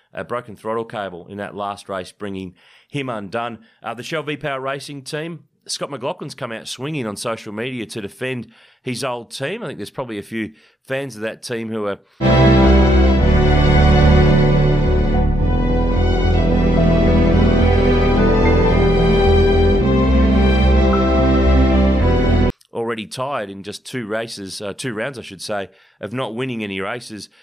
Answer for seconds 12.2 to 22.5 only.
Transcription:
Already playing: tuba C2, double bass section C2, sub bass C2, trombone section E3 G3, ambient pad G3 C4 E4 E5, viola section G3 E4, cello section A3, french horn section E4, violin section C5 E5, grand piano A5
12.38 analog synth bass C3
12.66 analog synth bass C2, cello section G3, french horn section F#4, violin section F#5
12.94 analog synth bass C2
13.07 french horn section E4, violin section E5
13.19 sub bass D1, tuba D2, analog synth bass D2, double bass section D2, ambient pad F#3 B3 D4 B4, trombone section F#3 B3, cello section F#3, viola section F#3 D4, french horn section F#4, violin section B4 F#5
13.48 analog synth bass D2
13.76 analog synth bass D2
14.03 analog synth bass D2
14.31 analog synth bass D2
14.58 analog synth bass D3
14.86 analog synth bass D2
15.14 analog synth bass D2, grand piano F#5
15.40 sub bass E1, tuba E1, double bass section E2, analog synth bass E2, viola section G3 G4, trombone section G3 B3, ambient pad G3 B3 E4 E5, french horn section B3, violin section B4
15.69 analog synth bass E2
15.95 analog synth bass E2, french horn section F#4, violin section F#5
16.24 analog synth bass E2
16.37 french horn section E4, violin section E5
16.50 analog synth bass E2, cello section G3, french horn section E4, violin section E5
16.76 analog synth bass E3, cello section A3, grand piano E5
17.06 analog synth bass E2, cello section B3
17.33 analog synth bass E2, cello section A3, french horn section F#4, violin section F#5
17.60 analog synth bass E2, cello section B3, french horn section G4, violin section G5
17.88 analog synth bass E2
18.15 analog synth bass E2, cello section G3, french horn section A4, violin section A5, grand piano F#6
18.43 analog synth bass E2, cello section F#3, grand piano C7
18.70 analog synth bass E2, cello section E3, french horn section G4, violin section G5
18.98 analog synth bass E3, cello section A3
19.26 analog synth bass E2, cello section G3
19.54 analog synth bass E2
19.80 analog synth bass C2, sub bass C2, tuba C2, double bass section C2, ambient pad G3 C4 E4 E5, trombone section G3 C4, viola section G3 G4, cello section A3, french horn section C4, violin section C5
20.08 analog synth bass C2
20.34 analog synth bass C2, french horn section G4, violin section G5
20.63 analog synth bass C2
20.77 french horn section E4, violin section E5
20.91 analog synth bass C2, cello section G3, french horn section E4, violin section E5, grand piano E6
21.18 analog synth bass C3, cello section C4
21.46 analog synth bass C2
21.72 analog synth bass C2, french horn section D4, violin section D5
22.00 sub bass E1, tuba E1, analog synth bass E2, double bass section E2, ambient pad B3, trombone section B3, cello section B3, viola section E4, french horn section F#4, grand piano B4 B5, violin section B4 F#5
22.28 analog synth bass E2

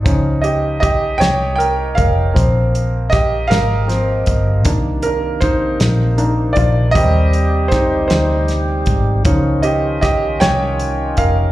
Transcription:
0.04 fingered electric bass C#2, grand piano F3 C#4 D#4, kick, closed hi-hat
0.42 grand piano G4 D#5, closed hi-hat
0.80 grand piano G4 D#5, kick, closed hi-hat
1.18 fingered electric bass C2, grand piano C#5 G5, closed hi-hat
1.22 snare
1.56 grand piano A#4 G5
1.60 closed hi-hat
1.95 fingered electric bass F1, grand piano A#4 F5, kick, closed hi-hat
2.33 fingered electric bass A#1, grand piano F3 A#3 C4, kick, closed hi-hat
2.75 closed hi-hat
3.10 grand piano G4 D#5, kick, snare, closed hi-hat
3.47 fingered electric bass G#1, grand piano A#4 F5, closed hi-hat
3.52 snare
3.87 grand piano F3 A#3 C4, snare, closed hi-hat
4.26 fingered electric bass G1, kick, closed hi-hat
4.64 fingered electric bass C2, tonewheel organ C3 D#3 A#3, grand piano D#3 A#3 D4, kick, closed hi-hat
5.02 grand piano D4 A#4, closed hi-hat
5.41 grand piano D#4 C5, kick, closed hi-hat
5.80 fingered electric bass A#1, snare, closed hi-hat
6.17 grand piano D#3 A#3 D4, closed hi-hat
6.53 grand piano F4 D5, closed hi-hat
6.57 fingered electric bass A#1, kick
6.91 fingered electric bass D#2, tonewheel organ C3 G3, grand piano G3 A#3 C4 D#5, closed hi-hat
6.95 grand piano G4, tonewheel organ G4, kick
7.33 closed hi-hat
7.68 grand piano D#4 C5, kick, closed hi-hat
7.73 snare
8.08 fingered electric bass D2, grand piano D#4 C5, snare, closed hi-hat
8.48 snare, closed hi-hat
8.86 fingered electric bass G#1, kick, closed hi-hat
9.25 fingered electric bass C#2, tonewheel organ D#3 C#4 F4, grand piano F3 C#4 D#4, kick, closed hi-hat
9.62 grand piano G4 D#5, closed hi-hat
10.01 grand piano G4 D#5, kick, snare, closed hi-hat
10.40 fingered electric bass C2, grand piano C#5 G5, snare, closed hi-hat
10.80 closed hi-hat
11.17 fingered electric bass F1, grand piano A#4 F5, kick, closed hi-hat

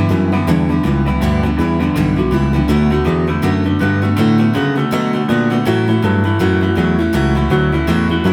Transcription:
0.09 tine electric piano F#2, clean electric guitar G2 E3, steel-string acoustic guitar E3 G3 B3 E4
0.32 tine electric piano F#2, clean electric guitar G2 D3 B3, steel-string acoustic guitar E3 G3 B3 E4
0.47 tine electric piano E2, steel-string acoustic guitar G2 D3 E3 G3 B3 E4, clean electric guitar G2 D3 D4
0.69 tine electric piano E2, clean electric guitar G2 D3, steel-string acoustic guitar E3 G3 B3 E4
0.83 tine electric piano C#2, clean electric guitar G2 E3, steel-string acoustic guitar E3 G3 B3 E4
1.05 tine electric piano C#2, clean electric guitar G2 D3 E4, steel-string acoustic guitar E3 G3 B3 E4
1.21 tine electric piano D2, clean electric guitar G2 D3, steel-string acoustic guitar G2 D3 E3 G3 B3 E4
1.43 tine electric piano D2, clean electric guitar G2 D3 D4, steel-string acoustic guitar E3 G3 B3 E4
1.57 tine electric piano E2, clean electric guitar G2 E3 E4, steel-string acoustic guitar E3 G3 B3
1.62 steel-string acoustic guitar E4
1.79 tine electric piano E2, clean electric guitar G2 D3 D4, steel-string acoustic guitar G3 B3 E4
1.84 steel-string acoustic guitar E3
1.94 tine electric piano B1, clean electric guitar G2 D3, steel-string acoustic guitar G2 D3 E3 G3 B3 E4
2.16 tine electric piano B1, clean electric guitar G2 D3 F#4, steel-string acoustic guitar E3 G3 B3 E4
2.31 tine electric piano C#2, clean electric guitar G2 E3 E4, steel-string acoustic guitar E3 G3 B3 E4
2.53 tine electric piano C#2, clean electric guitar G2 D3 D4, steel-string acoustic guitar E3 G3 B3 E4
2.68 tine electric piano D2, steel-string acoustic guitar D3 F#3 A3 B3 F#4, clean electric guitar D3 A3 E4
2.90 tine electric piano D2, clean electric guitar D3 A3 F#4, steel-string acoustic guitar A3 B3 F#4
3.05 tine electric piano E2, clean electric guitar D3 B3, steel-string acoustic guitar F#3 A3 B3 F#4
3.27 tine electric piano E2, clean electric guitar D3 A3 E4, steel-string acoustic guitar A3 B3 F#4
3.42 tine electric piano F#2, steel-string acoustic guitar D3 F#3 A3 B3 F#4, clean electric guitar D3 A3 D4
3.64 tine electric piano F#2, clean electric guitar D3 A3, steel-string acoustic guitar A3 B3 F#4
3.79 tine electric piano G2, clean electric guitar D3 B3 D4, steel-string acoustic guitar F#3 A3 B3 F#4
4.02 tine electric piano G2, clean electric guitar D3 A3, steel-string acoustic guitar A3 B3 F#4
4.16 tine electric piano A2, clean electric guitar D3 A3, steel-string acoustic guitar D3 F#3 A3 B3 F#4
4.38 tine electric piano A2, clean electric guitar D3 A3, steel-string acoustic guitar A3 B3 F#4
4.54 tine electric piano C#3, clean electric guitar D3 B3, steel-string acoustic guitar F#3 A3 B3 F#4
4.76 tine electric piano C#3, clean electric guitar D3 A3, steel-string acoustic guitar A3 B3 F#4
4.91 tine electric piano B2, steel-string acoustic guitar D3 F#3 A3 B3 F#4, clean electric guitar D3 A3
5.13 tine electric piano B2, clean electric guitar D3 A3, steel-string acoustic guitar A3 B3 F#4
5.28 tine electric piano A#2, clean electric guitar D3 B3, steel-string acoustic guitar F#3 A3 B3 F#4
5.50 tine electric piano A#2, clean electric guitar D3 A3, steel-string acoustic guitar A3 B3 F#4
5.65 steel-string acoustic guitar A2 F#3 A3 C#4 E4, clean electric guitar A2 E3 F#4, tine electric piano A2
5.88 clean electric guitar A2 E3, tine electric piano A2, steel-string acoustic guitar A3 C#4 E4
6.02 tine electric piano G2, clean electric guitar A2 F#3 A4, steel-string acoustic guitar F#3 A3 C#4 E4
6.24 tine electric piano G2, clean electric guitar A2 E3, steel-string acoustic guitar A3 C#4 E4
6.39 tine electric piano F#2, steel-string acoustic guitar A2 F#3 A3 C#4 E4, clean electric guitar A2 E3 F#4
6.61 tine electric piano F#2, clean electric guitar A2 E3, steel-string acoustic guitar A3 C#4 E4
6.76 tine electric piano E2, clean electric guitar A2 F#3 F#4, steel-string acoustic guitar F#3 A3 C#4 E4
6.99 tine electric piano E2, clean electric guitar A2 E3 E4, steel-string acoustic guitar A3 C#4 E4
7.13 tine electric piano C#2, steel-string acoustic guitar A2 F#3 A3 C#4 E4, clean electric guitar A2 E3 F#4
7.35 tine electric piano C#2, clean electric guitar A2 E3, steel-string acoustic guitar A3 C#4 E4
7.50 tine electric piano D2, clean electric guitar A2 F#3 F#4, steel-string acoustic guitar F#3 A3 C#4 E4
7.72 tine electric piano D2, clean electric guitar A2 E3 E4, steel-string acoustic guitar A3 C#4 E4
7.87 tine electric piano E2, steel-string acoustic guitar A2 F#3 A3 C#4 E4, clean electric guitar A2 E3 F#4
8.09 tine electric piano E2, clean electric guitar A2 E3, steel-string acoustic guitar A3 C#4 E4
8.24 tine electric piano F#2, clean electric guitar A2 F#3 E4, steel-string acoustic guitar F#3 A3 C#4 E4

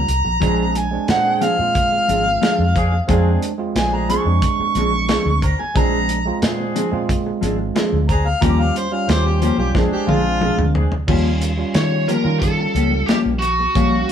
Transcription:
Already playing: harmonica A#5
0.08 fingered electric bass C2, muted clean electric guitar stroke, closed hi-hat
0.25 fingered electric bass A#1, muted clean electric guitar stroke
0.40 fingered electric bass A#1, clean electric guitar F3 C4 D4 G#4, tine electric piano G#3 C4 D4, horn section C4 D4 G#4, kick, closed hi-hat
0.75 harmonica G#5, muted clean electric guitar stroke, closed hi-hat
0.91 tine electric piano G#3 C4 D4
1.08 fingered electric bass A#2, horn section C4 D4 G#4, harmonica F#5, muted clean electric guitar stroke, snare, closed hi-hat
1.25 muted clean electric guitar stroke
1.41 clean electric guitar F3 C4 D4 G#4, harmonica F5, closed hi-hat
1.59 fingered electric bass A#2, tine electric piano G#3 C4 F4, muted clean electric guitar stroke
1.75 kick, closed hi-hat
1.92 muted clean electric guitar stroke
2.08 fingered electric bass G#1, clean electric guitar F3 C4 D4 G#4, closed hi-hat
2.26 muted clean electric guitar stroke
2.41 clean electric guitar F3 C4 D4 G#4, snare, closed hi-hat
2.59 fingered electric bass F2
2.75 horn section C4 D4 G#4, muted clean electric guitar stroke, kick, closed hi-hat
2.92 muted clean electric guitar stroke
3.07 fingered electric bass F2, clean electric guitar F3 C4 D4 G#4, tine electric piano G#3 C4 D4, horn section C4 D4 G#4, kick, closed hi-hat
3.41 muted clean electric guitar stroke, closed hi-hat
3.58 tine electric piano G#3 C4 F4
3.74 fingered electric bass A#1, horn section C4 D4 G#4, harmonica G#5, muted clean electric guitar stroke, snare, closed hi-hat
3.93 harmonica A#5, muted clean electric guitar stroke
4.09 clean electric guitar F3 C4 D4 G#4, harmonica C#6, closed hi-hat
4.25 fingered electric bass F2, tine electric piano G#3 C4 D4, muted clean electric guitar stroke
4.42 kick, closed hi-hat
4.60 muted fingered electric bass stroke, muted clean electric guitar stroke
4.75 fingered electric bass A#1, clean electric guitar F3 C4 D4 G#4, closed hi-hat
4.93 muted clean electric guitar stroke
5.08 clean electric guitar F3 C4 D4 G#4, snare, closed hi-hat
5.26 fingered electric bass D2
5.42 horn section C4 D4 A#4, harmonica A#5, muted clean electric guitar stroke, kick, closed hi-hat
5.59 harmonica G#5, muted clean electric guitar stroke
5.75 fingered electric bass A#1, clean electric guitar F3 C4 D4 G#4, tine electric piano G#3 C4 D4, horn section C4 D4 G#4, harmonica A#5, kick, closed hi-hat
6.09 muted clean electric guitar stroke, closed hi-hat
6.25 tine electric piano G#3 C4 F4
6.42 fingered electric bass A#2, horn section C4 D4 G#4, muted clean electric guitar stroke, snare, closed hi-hat
6.60 muted clean electric guitar stroke
6.75 clean electric guitar F3 C4 D4 G#4, closed hi-hat
6.92 fingered electric bass A#2, tine electric piano G#3 C4 F4, muted clean electric guitar stroke
7.09 kick, closed hi-hat
7.27 muted clean electric guitar stroke
7.41 fingered electric bass G#1, clean electric guitar F3 C4 D4 G#4, closed hi-hat
7.59 muted clean electric guitar stroke
7.75 clean electric guitar F3 C4 D4 G#4, snare, closed hi-hat
7.92 fingered electric bass D2
8.08 horn section C4 D4 G#4, harmonica A#5, muted clean electric guitar stroke, kick, closed hi-hat
8.25 harmonica F5, muted clean electric guitar stroke
8.41 fingered electric bass D#2, clean electric guitar F3 A#3 C#4 G4, tine electric piano G3 C#4 F4, horn section C#4 F4 G4, harmonica A#5, kick, closed hi-hat
8.60 harmonica F5
8.74 harmonica C5, muted clean electric guitar stroke, closed hi-hat
8.92 tine electric piano G3 C#4 F4, harmonica F5
9.07 fingered electric bass D#2, horn section C#4 F4 G4, harmonica C5, muted clean electric guitar stroke, snare, closed hi-hat
9.26 harmonica G4, muted clean electric guitar stroke
9.42 clean electric guitar F3 A#3 C#4 G4, harmonica C5, closed hi-hat
9.58 fingered electric bass B1, tine electric piano G3 C#4 F4, harmonica G4, muted clean electric guitar stroke
9.74 fingered electric bass A#1, clean electric guitar F3 C4 D4 G#4, tine electric piano G#3 C4 D4, horn section C4 D4 G#4, kick, snare
9.92 harmonica G4, muted clean electric guitar stroke
10.07 fingered electric bass A#1, clean electric guitar F3 C4 D4 G#4, harmonica F4, high tom
10.24 muted clean electric guitar stroke
10.41 clean electric guitar F3 C4 D4 G#4, mid tom
10.58 fingered electric bass D2, mid tom
10.75 horn section C4 D4 G#4, muted clean electric guitar stroke, floor tom
10.92 muted clean electric guitar stroke, floor tom
11.08 fingered electric bass D#2, clean electric guitar F3 A#3 C#4 G4, tine electric piano G3 C#4 F4, kick, crash
11.41 muted clean electric guitar stroke, closed hi-hat
11.57 tine electric piano G3 C#4 F4
11.74 fingered electric bass D#3, lead electric guitar C#5, muted clean electric guitar stroke, snare, closed hi-hat
11.92 muted clean electric guitar stroke
12.08 clean electric guitar F3 A#3 C#4 G4, lead electric guitar A#4, closed hi-hat
12.24 fingered electric bass D#3, tine electric piano G3 C#4 F4, muted clean electric guitar stroke
12.40 lead electric guitar A4, kick, closed hi-hat
12.59 muted clean electric guitar stroke
12.75 fingered electric bass C#2, clean electric guitar F3 A#3 C#4 G4, closed hi-hat
12.93 muted clean electric guitar stroke
13.06 clean electric guitar F3 A#3 C#4, lead electric guitar G4, snare, closed hi-hat
13.10 clean electric guitar G4
13.26 fingered electric bass A#1
13.39 lead electric guitar F#4, muted clean electric guitar stroke, closed hi-hat
13.59 muted clean electric guitar stroke
13.75 fingered electric bass A#1, clean electric guitar F3 A#3 C#4 G4, tine electric piano G3 C#4 F5, kick, closed hi-hat
14.08 muted clean electric guitar stroke

